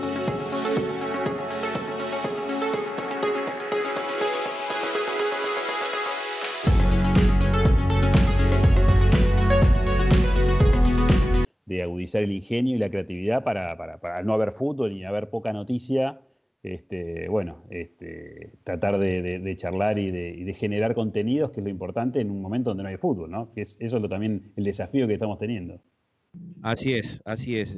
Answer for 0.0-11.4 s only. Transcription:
Already playing: F#1 A3 C#4 F#4 E6, riser
0.03 C#4, open hi-hat, cabasa
0.16 C#4, closed hi-hat, cabasa
0.28 G#4, kick, closed hi-hat, cabasa
0.40 C#4, closed hi-hat
0.52 C#4, open hi-hat, cabasa
0.65 A4, closed hi-hat, cabasa
0.77 A4, kick, closed hi-hat, cabasa
0.90 C#4, cabasa
1.01 C#4, open hi-hat, cabasa
1.14 C#4, closed hi-hat, cabasa
1.26 G#4, kick, closed hi-hat, cabasa
1.39 C#4, cabasa
1.51 C#4, open hi-hat, cabasa
1.63 A4, closed hi-hat, cabasa
1.75 A4, kick, closed hi-hat, cabasa
1.88 C#4
2.00 C#4, open hi-hat, cabasa
2.13 C#4, closed hi-hat, cabasa
2.24 G#4, kick, closed hi-hat, cabasa
2.37 C#4, closed hi-hat
2.49 C#4, open hi-hat, cabasa
2.62 A4, closed hi-hat, cabasa
2.73 E1 E3 E4 G#4 B4, kick, closed hi-hat, cabasa
2.86 C#4, cabasa
2.98 C#4, kick, open hi-hat, cabasa
3.11 C#4, closed hi-hat, cabasa
3.23 G#4, kick, closed hi-hat, cabasa
3.35 C#4, cabasa
3.47 C#4, kick, open hi-hat, cabasa
3.60 C#4, closed hi-hat, cabasa
3.72 G#4, kick, closed hi-hat, cabasa
3.85 C#4
3.96 C#4, kick, open hi-hat, cabasa
4.09 C#4, closed hi-hat, cabasa
4.21 G#4, kick, closed hi-hat, cabasa
4.34 C#4, closed hi-hat
4.46 C#4, kick, open hi-hat, cabasa
4.58 C#4, closed hi-hat, cabasa
4.70 G#4, kick, closed hi-hat, cabasa
4.83 C#4, kick, closed hi-hat, cabasa
4.95 G#4, kick, open hi-hat, cabasa
5.07 C#4, kick, closed hi-hat, cabasa
5.19 G#4, kick, closed hi-hat, cabasa
5.32 C#4, kick, closed hi-hat, cabasa
5.44 G#4, kick, open hi-hat, cabasa
5.57 C#4, kick, closed hi-hat, cabasa
5.68 G#4, kick, closed hi-hat, cabasa
5.81 C#4, kick, open hi-hat, cabasa
5.93 G#4, kick, open hi-hat, cabasa
6.06 C#4, kick, closed hi-hat, cabasa
6.42 snare
6.67 F#1 A3 C#4 F#4 A4, kick, closed hi-hat, crash, cabasa
6.80 C#4, cross-stick
6.91 C#4, open hi-hat, cabasa
7.04 C#4, closed hi-hat, cabasa
7.16 G#4, kick, snare, closed hi-hat, cabasa
7.29 C#4, closed hi-hat
7.41 C#4, open hi-hat, cabasa
7.53 A4, closed hi-hat, cabasa
7.65 C#4, kick, closed hi-hat, cabasa
7.78 C#4
7.90 A4, open hi-hat, cabasa
8.03 C#4, closed hi-hat, cabasa
8.14 C#4, kick, snare, closed hi-hat, cabasa
8.27 G#4, closed hi-hat
8.39 C#4, open hi-hat, cabasa
8.52 C#4, cross-stick, closed hi-hat, cabasa
8.64 B3 C#5, kick, closed hi-hat, cabasa
8.77 F#4, cross-stick
8.88 F#4, kick, open hi-hat, cabasa
9.01 F#4, closed hi-hat, cabasa
9.13 B4, kick, snare, closed hi-hat, cabasa
9.26 F#4, closed hi-hat
9.37 F#4, open hi-hat, cabasa
9.50 C#5, closed hi-hat, cabasa
9.62 F#4, kick, snare, closed hi-hat, cabasa
9.75 F#4
9.87 C#5, open hi-hat, cabasa
9.99 F#4, closed hi-hat, cabasa
10.11 F#4, kick, snare, closed hi-hat, cabasa
10.24 B4, closed hi-hat
10.36 F#4, open hi-hat, cabasa
10.49 F#4, closed hi-hat, cabasa
10.60 E1 E3 E4 G#4 B4, kick, closed hi-hat, cabasa
10.73 B3, cross-stick
10.85 B3, open hi-hat, cabasa
10.98 B3, closed hi-hat, cabasa
11.09 F#4, kick, snare, closed hi-hat, cabasa
11.22 B3, closed hi-hat
11.34 B3, open hi-hat, cabasa

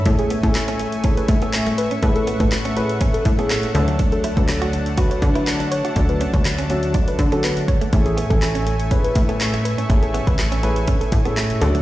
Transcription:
0.05 A2 A3 C#4 E4 G#4 A4 E5 G#5 C#6, kick, closed hi-hat
0.19 G#4, muted clean electric guitar stroke, closed hi-hat
0.30 B3, closed hi-hat
0.43 A2 A3 C#4 E4 A4 G#5, kick, closed hi-hat
0.55 muted clean electric guitar stroke, snare, clap, closed hi-hat
0.68 C#4, closed hi-hat
0.79 A3, closed hi-hat
0.92 closed hi-hat
1.04 A3 C#4 E4 G#4 A4, kick, closed hi-hat
1.17 B4, muted clean electric guitar stroke, closed hi-hat
1.28 A2, kick, closed hi-hat
1.42 B3 A4, closed hi-hat
1.53 snare, clap, closed hi-hat
1.67 A3, closed hi-hat
1.78 B4, muted clean electric guitar stroke, closed hi-hat
1.91 C#4, closed hi-hat
2.02 A2 A3 C#4 E4 G#4 B4 F#5, kick, closed hi-hat
2.16 A4, muted clean electric guitar stroke, closed hi-hat
2.27 B3, closed hi-hat
2.40 A2 B4, kick, closed hi-hat
2.52 muted clean electric guitar stroke, snare, clap, closed hi-hat
2.65 C#4, closed hi-hat
2.76 A3 C#4 E4 G#4 B4, closed hi-hat
2.89 closed hi-hat
3.01 C#4, kick, closed hi-hat
3.14 A4, muted clean electric guitar stroke, closed hi-hat
3.25 A2, kick, closed hi-hat
3.38 A3 B3 C#4 E4 G#4 A4, closed hi-hat
3.50 A3, snare, clap, closed hi-hat
3.63 closed hi-hat
3.74 D2 F#3 A3 D4 F#4 A4 F#5 A5, muted clean electric guitar stroke, closed hi-hat
3.88 A3, closed hi-hat
3.99 D4, kick, closed hi-hat
4.12 A4, muted clean electric guitar stroke, closed hi-hat
4.24 E4, closed hi-hat
4.37 D2 F#3 A3 D4 F#4 A4 B4, kick, closed hi-hat
4.48 muted clean electric guitar stroke, snare, clap, closed hi-hat
4.62 F#4, closed hi-hat
4.73 D4, closed hi-hat
4.86 closed hi-hat
4.97 F#3 A3 D4 F#4 B4, kick, closed hi-hat
5.11 C#5, muted clean electric guitar stroke, closed hi-hat
5.22 D3, kick, closed hi-hat
5.35 E4 B4, closed hi-hat
5.47 snare, clap, closed hi-hat
5.60 D4, closed hi-hat
5.71 C#5, muted clean electric guitar stroke, closed hi-hat
5.85 F#4, closed hi-hat
5.96 D2 F#3 A3 D4 F#4 A4, kick, closed hi-hat
6.09 B4, muted clean electric guitar stroke, closed hi-hat
6.21 C#4, closed hi-hat
6.34 D2 C#5, kick, closed hi-hat
6.45 muted clean electric guitar stroke, snare, clap, closed hi-hat
6.58 C#4, closed hi-hat
6.70 F#3 A3 C#4 D4 F#4 A4, closed hi-hat
6.83 closed hi-hat
6.94 D4, kick, closed hi-hat
7.08 B4, muted clean electric guitar stroke, closed hi-hat
7.19 D3, kick, closed hi-hat
7.32 F#3 A3 C#4 D4 F#4 A4, closed hi-hat
7.44 B3 B4, snare, clap, closed hi-hat
7.57 closed hi-hat
7.68 C#5, muted clean electric guitar stroke, kick, closed hi-hat
7.81 A3, closed hi-hat
7.93 A1 A3 C#4 E4 G#4 A4 E5 G#5 C#6, kick, closed hi-hat
8.06 G#4, muted clean electric guitar stroke, closed hi-hat
8.17 B3, closed hi-hat
8.30 A1 A3 C#4 E4 A4 G#5, kick, closed hi-hat
8.42 muted clean electric guitar stroke, snare, clap, closed hi-hat
8.55 C#4, closed hi-hat
8.67 A3, closed hi-hat
8.80 closed hi-hat
8.91 A3 C#4 E4 G#4 B4, kick, closed hi-hat
9.04 B4, muted clean electric guitar stroke, closed hi-hat
9.15 A2, kick, closed hi-hat
9.29 B3 A4, closed hi-hat
9.41 snare, clap, closed hi-hat
9.54 A3, closed hi-hat
9.65 B4, muted clean electric guitar stroke, closed hi-hat
9.78 C#4, closed hi-hat
9.89 A1 A3 C#4 E4 G#4 A4 G#5, kick, closed hi-hat
10.03 A4, muted clean electric guitar stroke, closed hi-hat
10.14 B3, closed hi-hat
10.27 A1 B4, kick, closed hi-hat
10.39 muted clean electric guitar stroke, snare, clap, closed hi-hat
10.52 C#4, closed hi-hat
10.63 A3 C#4 E4 G#4 B4, closed hi-hat
10.76 closed hi-hat
10.88 C#4, kick, closed hi-hat
11.01 A4, muted clean electric guitar stroke, closed hi-hat
11.12 A2, kick, closed hi-hat
11.25 A3 B3 C#4 E4 G#4 A4, closed hi-hat
11.37 A3, snare, clap, closed hi-hat
11.50 closed hi-hat
11.61 D2 F#3 A3 D4 F#4 A4 D5 F#5, muted clean electric guitar stroke, closed hi-hat
11.75 A3, closed hi-hat

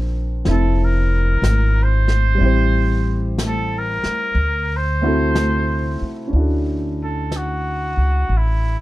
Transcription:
Already playing: A#1 A#3 C4 D4 F4 C5
0.45 F1 C4 E4, brush sweep, snare
0.51 A4
0.85 A#4
1.42 G#1, brush sweep, snare, hi-hat pedal
1.83 C5
2.08 snare
2.35 G3 C4
2.41 A1 E4 G4, brush sweep
2.46 C5
3.38 brush sweep, snare, hi-hat pedal
3.45 A4
3.79 A#4
4.03 muted upright bass stroke, snare
4.35 D2, brush sweep
4.76 C5
5.02 A3 C4 E4 F#4 A4
5.35 brush sweep, snare, hi-hat pedal
6.02 muted upright bass stroke
6.28 C#4 D4
6.33 D2 E4 F#4, brush sweep
6.39 A4
7.03 A4
7.32 brush sweep, snare, hi-hat pedal
7.37 F#4
7.97 C#2
8.29 A1, brush sweep
8.37 E4

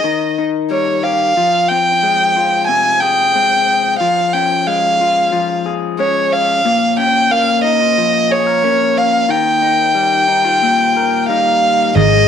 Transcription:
Already playing: D#5
0.04 D#3
0.38 D#4
0.71 G3 C#5
1.03 G4 F5
1.37 F3
1.68 C4 G5
2.03 G#3
2.37 F4
2.67 C3 G#5
3.00 G#4 G5
3.35 G#3 C4
3.99 F3 F5
4.33 C#4 G5
4.67 G#3 F5
5.01 F4
5.32 F3
5.66 G#4
5.99 G#3 C#4 C#5
6.32 F5
6.65 A#2
6.98 C#4 G5
7.31 A#3 F5
7.64 D#4 D#5
7.81 F4
7.98 F3
8.30 G#4 C#5
8.46 A#4
8.63 A#3 C#4
8.98 F5
9.29 D#3 G5
9.62 D#4
9.95 G3
10.28 D#4
10.45 F4
10.62 A#2
10.96 A#4
11.29 G3 D#4 F5
11.95 G#1 G#2 D#3 D#4 G#4 D#5

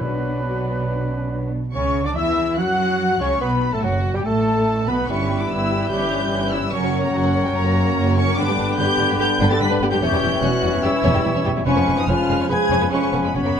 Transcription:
Already playing: F#4
0.01 B1 B2 F#3 B3 D4 B4 D5
0.46 F#4
0.89 D4
1.09 C#4
1.32 D4
1.73 C#2 C#3 C#4 C#5 C#6
2.04 D3 D4 D5 D6
2.15 E2 E3 E4 E5 E6
2.57 F#2 F#3 F#4 F#5 F#6
3.21 C#2 C#3 C#4 C#5 C#6
3.41 B1 B2 B3 B4 B5
3.72 A2 A3 A4 A5
3.82 F#1 F#2 F#3 F#4 F#5
4.14 G2 G3 G4 G5
4.24 A1 A2 A3 A4 A5
4.87 B1 B2 B3 B4 B5
5.08 G1 G2 E3 G3 B3 C#4 E4 G4 B4 E5 C#6
5.19 E4 G4
5.27 G4 B4
5.39 D4 E4 G4 D6
5.48 G1 G2 E4 G4 B4 E6
5.61 E4 G4
5.71 G4 B4
5.80 E4 G4
5.89 G1 G2 C#4 G4 C#5 G6
6.01 E4 B4
6.11 C#4 C#5
6.21 E4 B4
6.31 G1 G2 C#4 C#5
6.42 E4 B4
6.52 C#4 E4 C#5 E6
6.64 E4 B4
6.72 F#1 F#2 F#3 C#4 A#4 C#5 F#5 C#6
6.84 F#4 A#4
6.96 A#4 C#5
7.04 A#3 F#4 A#4 A#5
7.14 F#1 F#2 F#3 A#4 C#5 F#5
7.25 F#4 A#4
7.35 A#4 C#5
7.44 G3 F#4 A#4 G5
7.54 F#1 F#2 A#3 A#4 C#5 A#5
7.65 F#4 A#4
7.75 A#4 C#5
7.87 F#4 A#4
7.95 F#1 F#2 A#4 C#5
8.07 F#4 A#4
8.16 C#4 A#4 C#5 C#6
8.28 F#4 A#4
8.36 G1 G2 D3 G3 B3 D4 B4 G5 D6
8.48 G2 B3 G4
8.58 G1 G2 G3 D4
8.69 G2 B3 G4
8.77 G1 G2 G3 B3 G4 B4 G6
8.81 D4
8.98 G1 G2 G3 D4
9.10 G2 D4 B4
9.18 G1 G2 G3 B3 G4 G6
9.40 G1 G2 D4 B4
9.50 G2 B3 G4 A4 A6
9.59 G1 G2 G3 B3 D4 B4 B6
9.70 G2 D4 B4
9.80 G1 G2 B3 G4
9.91 G2 G3 D4 G4 G6
10.00 E1 E2 E3 G3 C#4 G4 C#5 E5 G6
10.12 E2 G3 G4
10.21 E1 E2 G3 E4
10.33 E2 G3 G4
10.40 E1 E2 C#4 F#4 C#5 F#6
10.63 E1 E2 G3 E4
10.73 E2 C#4 C#5
10.82 E1 E2 G3 C#4 E4 G4 E6
11.04 E1 E2 C#4 C#5
11.14 E2 G3 G4
11.25 E1 E2 G3 E4
11.34 E2 C#4 C#5
11.45 E1 E2 G3 G4
11.56 E2 G3 E4
11.65 F1 F2 F3 G#3 C#4 B4 C#5 G#5 C#6
11.76 F2 B3 B4
11.87 F1 F2 G#3 G#4
11.97 F2 B3 D#4 B4 D#6
12.07 F1 F2 F3 G#3 C#4 F4 B4 C#5 G#5 F6
12.29 F1 F2 G#3 G#4
12.40 F2 C#4 C#5
12.49 F1 F2 F3 G#3 B3 C#4 G#4 B4 G#5 G#6
12.70 F1 F2 C#4 C#5
12.81 F2 B3 B4
12.91 F1 F2 F3 G#3 C#4 G#4 B4 G#5 C#6
13.01 F2 C#4 C#5
13.13 F1 F2 B3 B4
13.23 F2 G#3 B3 G#4 B5
13.34 F#1 F#2 F#3 B3 C#4 C#5 F#5 B5
13.42 F#2 A#3 A#4
13.50 F#2

